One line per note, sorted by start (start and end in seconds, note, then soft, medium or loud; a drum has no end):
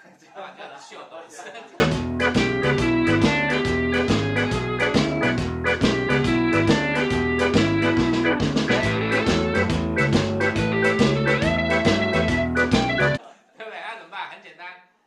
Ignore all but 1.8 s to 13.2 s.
1.80 1.93 D#2 loud
1.80 1.90 B2 medium
1.80 1.90 F#3 medium
1.91 2.28 E1 medium
1.91 2.31 E2 medium
1.91 2.32 B2 loud
1.91 kick medium
1.91 snare soft
1.91 closed hi-hat medium
2.19 2.27 G#4 medium
2.19 2.27 B4 medium
2.19 2.28 D5 medium
2.19 2.28 F#5 loud
2.19 snare soft
2.19 closed hi-hat medium
2.34 2.59 B1 medium
2.34 2.60 E2 medium
2.34 2.60 C#3 medium
2.34 2.78 G4 medium
2.34 kick medium
2.34 snare loud
2.34 closed hi-hat medium
2.62 2.76 C#2 medium
2.62 2.77 E2 medium
2.62 2.77 B2 medium
2.62 2.70 G#4 medium
2.62 2.70 B4 medium
2.62 2.71 D5 medium
2.62 2.71 F#5 medium
2.62 snare soft
2.62 closed hi-hat medium
2.78 3.02 B1 medium
2.78 3.18 E2 medium
2.78 3.18 B2 medium
2.78 3.22 E4 medium
2.78 kick medium
2.78 snare soft
2.78 closed hi-hat medium
3.06 3.19 G#1 medium
3.06 3.14 G#4 medium
3.06 3.14 B4 medium
3.06 3.14 D5 medium
3.06 3.15 F#5 medium
3.06 snare soft
3.06 closed hi-hat medium
3.20 3.58 D2 medium
3.20 3.46 E2 medium
3.20 3.47 C#3 medium
3.20 kick medium
3.20 snare loud
3.20 closed hi-hat medium
3.25 3.51 D4 medium
3.49 3.63 E2 medium
3.49 3.63 B2 medium
3.49 4.08 G4 medium
3.49 3.57 G#4 medium
3.49 3.57 B4 medium
3.49 3.57 D5 medium
3.49 3.58 F#5 medium
3.49 snare soft
3.49 closed hi-hat medium
3.64 4.02 E1 medium
3.64 4.05 E2 medium
3.64 4.05 B2 medium
3.64 kick medium
3.64 snare soft
3.64 closed hi-hat medium
3.92 4.00 G#4 medium
3.92 4.01 B4 medium
3.92 4.01 D5 medium
3.92 4.01 F#5 medium
3.92 snare soft
3.92 closed hi-hat medium
4.07 4.45 G#1 medium
4.07 4.33 E2 medium
4.07 4.33 C#3 medium
4.07 4.93 G#4 medium
4.07 kick medium
4.07 snare loud
4.07 closed hi-hat medium
4.36 4.49 E2 medium
4.36 4.50 B2 medium
4.36 4.44 G#4 medium
4.36 4.44 B4 medium
4.36 4.44 D5 medium
4.36 4.44 F#5 medium
4.36 snare soft
4.36 closed hi-hat medium
4.51 4.88 B1 medium
4.51 4.91 E2 medium
4.51 4.92 B2 medium
4.51 kick medium
4.51 snare soft
4.51 closed hi-hat medium
4.79 4.98 D4 medium
4.79 4.87 G#4 medium
4.79 4.87 B4 medium
4.79 4.87 D5 medium
4.79 4.88 F#5 medium
4.79 snare soft
4.79 closed hi-hat medium
4.94 5.18 D2 medium
4.94 5.20 E2 medium
4.94 5.20 C#3 loud
4.94 5.10 E4 medium
4.94 kick medium
4.94 snare loud
4.94 closed hi-hat medium
5.11 5.33 E4 medium
5.21 5.36 B1 loud
5.21 5.36 E2 medium
5.21 5.36 B2 medium
5.21 5.29 G#4 medium
5.21 5.30 B4 medium
5.21 5.30 D5 medium
5.21 5.30 F#5 medium
5.21 snare soft
5.21 closed hi-hat medium
5.37 5.74 E1 medium
5.37 5.78 E2 medium
5.37 5.78 B2 medium
5.37 kick medium
5.37 snare soft
5.37 closed hi-hat medium
5.64 5.73 G#4 medium
5.64 5.73 B4 medium
5.64 5.74 D5 medium
5.64 5.74 F#5 loud
5.64 snare soft
5.64 closed hi-hat medium
5.81 6.05 B1 medium
5.81 6.06 E2 medium
5.81 6.07 C#3 medium
5.81 6.25 G4 medium
5.81 kick medium
5.81 snare loud
5.81 closed hi-hat medium
6.09 6.22 C#2 medium
6.09 6.22 E2 medium
6.09 6.23 B2 medium
6.09 6.16 G#4 medium
6.09 6.17 B4 medium
6.09 6.17 D5 medium
6.09 6.17 F#5 medium
6.09 snare soft
6.09 closed hi-hat medium
6.23 6.48 B1 medium
6.23 6.64 E2 medium
6.23 6.64 B2 medium
6.23 6.68 E4 medium
6.23 kick medium
6.23 snare soft
6.23 closed hi-hat medium
6.52 6.66 G#1 medium
6.52 6.60 G#4 medium
6.52 6.60 B4 medium
6.52 6.60 D5 medium
6.52 6.61 E5 medium
6.52 snare soft
6.52 closed hi-hat medium
6.67 7.04 D2 medium
6.67 6.93 E2 medium
6.67 6.93 C#3 loud
6.67 6.96 D4 medium
6.67 kick medium
6.67 snare loud
6.67 closed hi-hat medium
6.94 7.09 E2 medium
6.94 7.09 B2 medium
6.94 7.02 G#4 medium
6.94 7.03 B4 medium
6.94 7.03 D5 medium
6.94 7.03 F#5 medium
6.94 snare soft
6.94 closed hi-hat medium
6.99 7.54 G4 medium
7.10 7.47 E1 medium
7.10 7.51 E2 medium
7.10 7.51 B2 medium
7.10 kick medium
7.10 snare soft
7.10 closed hi-hat medium
7.38 7.46 G#4 medium
7.38 7.47 B4 medium
7.38 7.47 D5 medium
7.38 7.48 F#5 medium
7.38 snare soft
7.38 closed hi-hat medium
7.54 7.91 G#1 medium
7.54 7.79 E2 medium
7.54 7.79 C#3 medium
7.54 8.39 E4 medium
7.54 kick medium
7.54 snare loud
7.54 closed hi-hat medium
7.81 7.96 E2 medium
7.81 7.96 B2 medium
7.81 7.89 G#4 medium
7.81 7.90 B4 medium
7.81 7.90 D5 medium
7.81 7.90 F#5 medium
7.81 snare soft
7.81 closed hi-hat medium
7.97 8.34 B1 medium
7.97 8.37 E2 medium
7.97 8.37 B2 medium
7.97 kick medium
7.97 snare medium
8.13 snare medium
8.24 8.32 G#4 medium
8.24 8.33 B4 medium
8.24 8.33 D5 medium
8.24 8.33 F#5 loud
8.39 8.64 D2 medium
8.39 8.65 E2 medium
8.39 8.66 C#3 medium
8.39 kick medium
8.39 snare medium
8.56 snare medium
8.68 8.81 B1 medium
8.68 8.82 E2 medium
8.68 8.82 B2 medium
8.68 8.76 G#4 medium
8.68 8.84 G#4 medium
8.68 8.76 B4 medium
8.68 8.76 D5 medium
8.68 8.84 E5 medium
8.68 8.77 F#5 medium
8.68 snare medium
8.83 9.20 A1 medium
8.83 9.23 A2 medium
8.83 9.24 E3 loud
8.83 8.97 G4 medium
8.83 8.98 B4 medium
8.83 kick medium
8.83 snare soft
8.83 closed hi-hat medium
9.01 9.13 C#4 medium
9.01 9.13 A4 medium
9.11 9.19 G4 medium
9.11 9.19 B4 medium
9.11 9.19 C#5 medium
9.11 9.20 E5 medium
9.11 snare soft
9.11 closed hi-hat medium
9.16 9.56 A4 medium
9.26 9.51 E2 medium
9.26 9.52 A2 medium
9.26 9.52 F#3 medium
9.26 kick medium
9.26 snare loud
9.26 closed hi-hat medium
9.54 9.68 F#2 medium
9.54 9.68 A2 medium
9.54 9.68 E3 medium
9.54 9.62 G4 medium
9.54 9.62 B4 medium
9.54 9.63 C#5 medium
9.54 9.63 E5 medium
9.54 snare soft
9.54 closed hi-hat medium
9.69 9.94 E2 medium
9.69 10.10 A2 medium
9.69 10.10 E3 medium
9.69 kick medium
9.69 snare soft
9.69 closed hi-hat medium
9.96 10.11 C#2 medium
9.96 10.05 G4 medium
9.96 10.05 B4 medium
9.96 10.05 C#5 medium
9.96 10.06 E5 medium
9.96 snare soft
9.96 closed hi-hat medium
10.12 10.49 G1 medium
10.12 10.38 A2 medium
10.12 10.38 F#3 medium
10.12 kick medium
10.12 snare loud
10.12 closed hi-hat medium
10.40 10.54 A2 medium
10.40 10.55 E3 medium
10.40 10.48 G4 medium
10.40 10.48 B4 medium
10.40 10.49 C#5 medium
10.40 10.49 E5 medium
10.40 snare soft
10.40 closed hi-hat medium
10.55 10.93 A1 medium
10.55 10.96 A2 medium
10.55 10.96 E3 medium
10.55 10.71 B4 medium
10.55 kick medium
10.55 snare soft
10.55 closed hi-hat medium
10.72 11.13 G4 medium
10.82 10.91 G4 medium
10.82 10.91 B4 medium
10.82 10.92 C#5 medium
10.82 10.92 E5 medium
10.82 snare soft
10.82 closed hi-hat medium
10.98 11.36 C#2 medium
10.98 11.24 A2 medium
10.98 11.24 F#3 medium
10.98 kick medium
10.98 snare loud
10.98 closed hi-hat medium
11.16 11.44 A4 loud
11.26 11.41 A2 medium
11.26 11.41 E3 medium
11.26 11.34 G4 medium
11.26 11.34 B4 medium
11.26 11.35 C#5 medium
11.26 11.35 E5 medium
11.26 snare soft
11.26 closed hi-hat medium
11.42 11.79 E2 medium
11.42 11.82 A2 medium
11.42 11.83 E3 medium
11.42 11.57 E5 medium
11.42 kick medium
11.42 snare soft
11.42 closed hi-hat medium
11.58 11.85 E5 medium
11.69 11.77 G4 medium
11.69 11.78 B4 medium
11.69 11.78 C#5 medium
11.69 11.78 E5 medium
11.69 snare soft
11.69 closed hi-hat medium
11.85 12.09 G2 medium
11.85 12.11 A2 medium
11.85 12.11 F#3 loud
11.85 12.00 E5 medium
11.85 kick medium
11.85 snare loud
11.85 closed hi-hat medium
12.02 12.43 E5 medium
12.12 12.26 E2 medium
12.12 12.27 A2 medium
12.12 12.27 E3 medium
12.12 12.20 G4 medium
12.12 12.21 B4 medium
12.12 12.21 C#5 medium
12.12 12.21 E5 medium
12.12 snare soft
12.12 closed hi-hat medium
12.28 12.65 E1 medium
12.28 12.68 E2 medium
12.28 12.69 B2 medium
12.28 kick medium
12.28 snare soft
12.28 closed hi-hat medium
12.55 12.63 F#4 medium
12.55 12.64 G#4 medium
12.55 12.64 B4 medium
12.55 12.64 D5 medium
12.55 snare soft
12.55 closed hi-hat medium
12.71 12.95 B1 loud
12.71 12.97 E2 medium
12.71 12.97 C#3 medium
12.71 12.87 G5 medium
12.71 kick medium
12.71 snare loud
12.71 closed hi-hat medium
12.89 13.01 E5 medium
12.98 13.12 C#2 medium
12.98 13.13 E2 medium
12.98 13.13 B2 medium
12.98 13.06 F#4 medium
12.98 13.06 G#4 medium
12.98 13.07 B4 medium
12.98 13.07 D5 medium
12.98 13.15 D5 medium
12.98 snare soft
12.98 closed hi-hat soft
13.14 13.18 B1 medium
13.14 13.18 E2 medium
13.14 kick medium